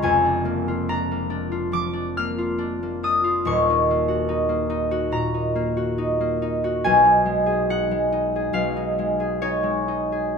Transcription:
\new Staff \with { instrumentName = "Harp" } { \time 4/4 \key ees \minor \tempo 4 = 70 << { <f'' aes'' bes''>4 bes''4 d'''8 f'''4 ees'''8 | des'''2 bes''2 | aes''4 ges''4 f''4 des''4 | } \\ { <f,, f, aes f'>16 d'16 bes16 f'16 d'16 bes16 d'16 f'16 f16 d'16 bes16 f'16 d'16 bes16 d'16 f'16 | <ees,, ees,>16 ees'16 bes16 ges'16 ees'16 bes16 ees'16 ges'16 bes,16 ees'16 bes16 ges'16 ees'16 bes16 ees'16 ges'16 | ces,16 ees'16 aes16 aes'16 ees'16 aes16 ees'16 aes'16 ces,16 ees'16 aes16 aes'16 ees'16 aes16 ees'16 aes'16 | } >> }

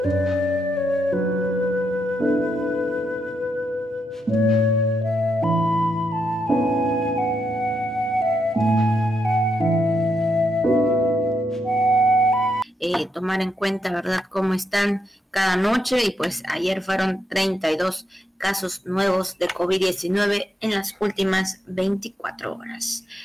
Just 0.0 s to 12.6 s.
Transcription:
<<
  \new Staff \with { instrumentName = "Flute" } { \time 12/8 \key a \major \tempo 4. = 58 d''4 cis''8 b'1 r8 | cis''4 e''8 b''4 a''8 gis''4 fis''4. e''8 | gis''4 fis''8 e''2~ e''8 r8 fis''4 b''8 | }
  \new Staff \with { instrumentName = "Grand piano" } { \time 12/8 \key a \major fis,4. fis4. <b d' e' a'>2. | a,4. e4. <b cis' e' b'>2. | a,4. e4. <b d' fis' b'>2. | }
>>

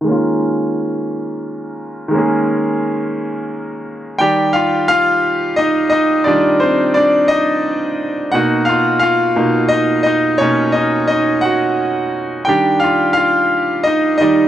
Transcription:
<<
  \new Staff \with { instrumentName = "Grand piano" } { \time 6/8 \key c \phrygian \tempo 4. = 58 <ees aes bes des' f'>2. | <ees aes bes des' aes'>2. | \key ees \major <g' g''>8 <f' f''>8 <f' f''>4 <ees' ees''>8 <ees' ees''>8 | <d' d''>8 <c' c''>8 <d' d''>8 <ees' ees''>4 r8 |
<fis' fis''>8 <f' f''>8 <f' f''>4 <dis' dis''>8 <dis' dis''>8 | <cis' cis''>8 <dis' dis''>8 <dis' dis''>8 <fis' fis''>4 r8 | <g' g''>8 <f' f''>8 <f' f''>4 <ees' ees''>8 <ees' ees''>8 | }
  \new Staff \with { instrumentName = "Grand piano" } { \clef bass \time 6/8 \key c \phrygian r2. | r2. | \key ees \major <ees g d''>2. | <ees g f'>2. |
<b, ais dis'>8 r4 <b, ais dis'>8 r4 | <b, ais dis'>8 r2 r8 | <ees g d'>4. r4 <ees g d''>8 | }
>>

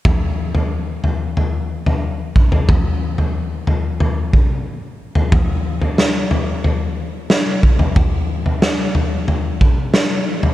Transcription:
\new DrumStaff \with { instrumentName = "Drums" } \drummode { \time 4/4 \tempo 4 = 91 <bd tomfh>8. tomfh16 r8 tomfh8 tomfh8. tomfh16 r8 bd16 tomfh16 | <bd tomfh>8. tomfh16 r8 tomfh8 tomfh8 bd8 r8. tomfh16 | <bd tomfh>8. tomfh16 sn8 tomfh8 tomfh4 sn8 bd16 tomfh16 | <bd tomfh>8. tomfh16 sn8 tomfh8 tomfh8 bd8 sn8. tomfh16 | }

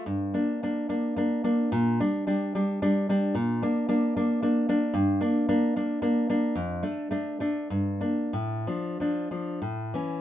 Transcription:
\new Staff \with { instrumentName = "Nylon-string guitar" } { \time 3/4 \key g \dorian \tempo 4 = 109 g,8 <bes d'>8 <bes d'>8 <bes d'>8 <bes d'>8 <bes d'>8 | bes,8 <g d'>8 <g d'>8 <g d'>8 <g d'>8 <g d'>8 | \key d \minor bes,8 <bes d'>8 <bes d'>8 <bes d'>8 <bes d'>8 <bes d'>8 | g,8 <bes d'>8 <bes d'>8 <bes d'>8 <bes d'>8 <bes d'>8 |
f,8 <a d'>8 <a d'>8 <a d'>8 g,8 <bes d'>8 | a,8 <f d'>8 <f d'>8 <f d'>8 a,8 <e cis'>8 | }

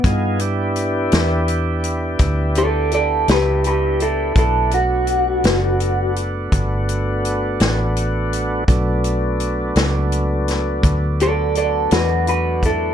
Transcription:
<<
  \new Staff \with { instrumentName = "Clean electric guitar" } { \time 12/8 \key b \minor \tempo 4. = 56 b8 r2. <a' d''>8 <a' d''>8 <g' b'>8 <g' b'>8 <e' a'>8 | <e' a'>8 fis'2 r2. r8 | r2. r8 <a' d''>8 <a' d''>8 <fis' b'>8 <fis' b'>8 <e' a'>8 | }
  \new Staff \with { instrumentName = "Tonewheel organ" } { \time 12/8 \key b \minor <b dis' eis' gis'>8 <b d' e' g'>1~ <b d' e' g'>4. | <a b d' fis'>1. | <fis a b d'>1. | }
  \new Staff \with { instrumentName = "Fingered electric bass" } { \clef bass \time 12/8 \key b \minor g,4. e,4. d,4. cis,4. | b,,4. fis,,4. g,,4. a,,4. | b,,4. cis,4. d,4. e,4. | }
  \new DrumStaff \with { instrumentName = "Drums" } \drummode { \time 12/8 <hh bd>8 hh8 hh8 <hh sn>8 hh8 hh8 <hh bd>8 hh8 hh8 <hh sn>8 hh8 hh8 | <hh bd>8 hh8 hh8 <hh sn>8 hh8 hh8 <hh bd>8 hh8 hh8 <hh sn>8 hh8 hh8 | <hh bd>8 hh8 hh8 <hh sn>8 hh8 <hh sn>8 <hh bd>8 hh8 hh8 <hh sn>8 hh8 <hh bd>8 | }
>>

